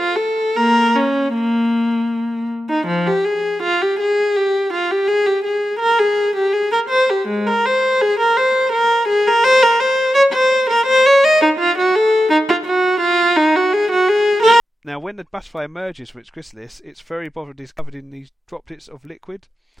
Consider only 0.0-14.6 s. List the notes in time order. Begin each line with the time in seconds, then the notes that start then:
0.00 F4
0.16 A4
0.56 A#3 A#4
0.95 C#4
1.34 A#3
2.69 D#4
2.87 F3
3.07 G4
3.25 G#4
3.63 F4
3.82 G4
4.00 G#4
4.36 G4
4.73 F4
4.91 G4
5.08 G#4
5.26 G4
5.44 G#4
5.80 A#4
5.99 G#4
6.36 G4
6.53 G#4
6.72 A#4
6.90 C5
7.10 G4
7.28 G#3
7.47 A#4
7.66 C5
8.01 G#4
8.20 A#4
8.37 C5
8.72 A#4
9.08 G#4
9.27 A#4
9.44 C5
9.63 A#4
9.80 C5
10.15 C#5
10.33 C5
10.70 A#4
10.86 C5
11.06 C#5
11.24 D#5
11.42 D#4
11.59 F4
11.78 F#4
11.95 A4
12.30 D#4
12.49 F4
12.66 F#4
13.01 F4
13.37 D#4
13.56 F#4
13.73 G#4
13.91 F#4
14.09 G#4
14.43 A#4